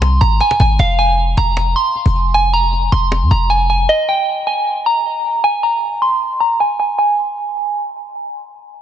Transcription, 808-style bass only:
0, 0, Header, 1, 2, 480
1, 0, Start_track
1, 0, Tempo, 387097
1, 983, Time_signature, 4, 2, 24, 8
1, 10932, End_track
2, 0, Start_track
2, 0, Title_t, "808-style bass"
2, 0, Program_c, 0, 38
2, 0, Note_on_c, 0, 36, 105
2, 244, Note_off_c, 0, 36, 0
2, 262, Note_on_c, 0, 32, 107
2, 493, Note_off_c, 0, 32, 0
2, 742, Note_on_c, 0, 32, 106
2, 973, Note_off_c, 0, 32, 0
2, 983, Note_on_c, 0, 29, 115
2, 1674, Note_off_c, 0, 29, 0
2, 1704, Note_on_c, 0, 29, 104
2, 2164, Note_off_c, 0, 29, 0
2, 2550, Note_on_c, 0, 29, 100
2, 3580, Note_off_c, 0, 29, 0
2, 3625, Note_on_c, 0, 29, 105
2, 3992, Note_on_c, 0, 41, 99
2, 4011, Note_off_c, 0, 29, 0
2, 4098, Note_off_c, 0, 41, 0
2, 4105, Note_on_c, 0, 29, 107
2, 4795, Note_off_c, 0, 29, 0
2, 10932, End_track
0, 0, End_of_file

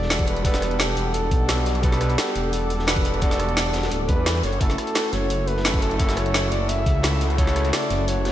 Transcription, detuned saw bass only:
0, 0, Header, 1, 2, 480
1, 0, Start_track
1, 0, Tempo, 346821
1, 620, Time_signature, 4, 2, 24, 8
1, 11508, End_track
2, 0, Start_track
2, 0, Title_t, "Detuned saw bass"
2, 0, Program_c, 0, 39
2, 0, Note_on_c, 0, 28, 98
2, 1322, Note_off_c, 0, 28, 0
2, 1339, Note_on_c, 0, 28, 96
2, 1801, Note_off_c, 0, 28, 0
2, 1818, Note_on_c, 0, 35, 104
2, 3001, Note_off_c, 0, 35, 0
2, 3261, Note_on_c, 0, 28, 98
2, 5162, Note_off_c, 0, 28, 0
2, 5178, Note_on_c, 0, 28, 97
2, 5396, Note_off_c, 0, 28, 0
2, 5418, Note_on_c, 0, 26, 79
2, 5657, Note_on_c, 0, 40, 87
2, 5677, Note_off_c, 0, 26, 0
2, 6120, Note_off_c, 0, 40, 0
2, 6138, Note_on_c, 0, 30, 82
2, 6356, Note_off_c, 0, 30, 0
2, 6377, Note_on_c, 0, 30, 104
2, 6595, Note_off_c, 0, 30, 0
2, 7098, Note_on_c, 0, 30, 99
2, 9001, Note_off_c, 0, 30, 0
2, 9020, Note_on_c, 0, 30, 101
2, 9481, Note_off_c, 0, 30, 0
2, 9498, Note_on_c, 0, 37, 102
2, 10680, Note_off_c, 0, 37, 0
2, 10938, Note_on_c, 0, 30, 97
2, 11508, Note_off_c, 0, 30, 0
2, 11508, End_track
0, 0, End_of_file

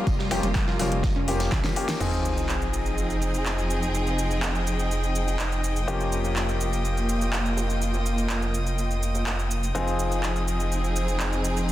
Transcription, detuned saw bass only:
0, 0, Header, 1, 2, 480
1, 0, Start_track
1, 0, Key_signature, -4, "minor"
1, 0, Tempo, 483871
1, 69, Time_signature, 4, 2, 24, 8
1, 11621, End_track
2, 0, Start_track
2, 0, Title_t, "Detuned saw bass"
2, 0, Program_c, 0, 39
2, 68, Note_on_c, 0, 29, 95
2, 395, Note_off_c, 0, 29, 0
2, 430, Note_on_c, 0, 29, 93
2, 755, Note_off_c, 0, 29, 0
2, 788, Note_on_c, 0, 29, 97
2, 1115, Note_off_c, 0, 29, 0
2, 1149, Note_on_c, 0, 29, 104
2, 1474, Note_off_c, 0, 29, 0
2, 1508, Note_on_c, 0, 36, 99
2, 1608, Note_off_c, 0, 36, 0
2, 1988, Note_on_c, 0, 29, 87
2, 5805, Note_off_c, 0, 29, 0
2, 5828, Note_on_c, 0, 29, 87
2, 9645, Note_off_c, 0, 29, 0
2, 9668, Note_on_c, 0, 29, 86
2, 11621, Note_off_c, 0, 29, 0
2, 11621, End_track
0, 0, End_of_file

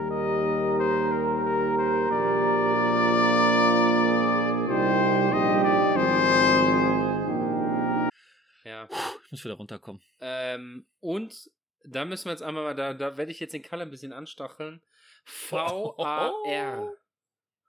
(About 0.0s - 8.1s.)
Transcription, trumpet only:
0, 0, Header, 1, 2, 480
1, 0, Start_track
1, 0, Key_signature, -3, "major"
1, 0, Tempo, 663717
1, 1528, Tempo, 643087
1, 1529, Time_signature, 4, 2, 24, 8
1, 4888, Tempo, 673401
1, 5947, End_track
2, 0, Start_track
2, 0, Title_t, "Trumpet"
2, 0, Program_c, 0, 56
2, 82, Note_on_c, 0, 75, 79
2, 558, Note_off_c, 0, 75, 0
2, 573, Note_on_c, 0, 72, 89
2, 808, Note_on_c, 0, 70, 70
2, 819, Note_off_c, 0, 72, 0
2, 1040, Note_off_c, 0, 70, 0
2, 1045, Note_on_c, 0, 70, 80
2, 1283, Note_off_c, 0, 70, 0
2, 1290, Note_on_c, 0, 72, 77
2, 1523, Note_off_c, 0, 72, 0
2, 1529, Note_on_c, 0, 74, 113
2, 3321, Note_off_c, 0, 74, 0
2, 3448, Note_on_c, 0, 72, 102
2, 3925, Note_on_c, 0, 75, 101
2, 3936, Note_off_c, 0, 72, 0
2, 4157, Note_off_c, 0, 75, 0
2, 4161, Note_on_c, 0, 74, 98
2, 4402, Note_on_c, 0, 72, 115
2, 4413, Note_off_c, 0, 74, 0
2, 5159, Note_off_c, 0, 72, 0
2, 5360, Note_on_c, 0, 70, 93
2, 5947, Note_off_c, 0, 70, 0
2, 5947, End_track
0, 0, End_of_file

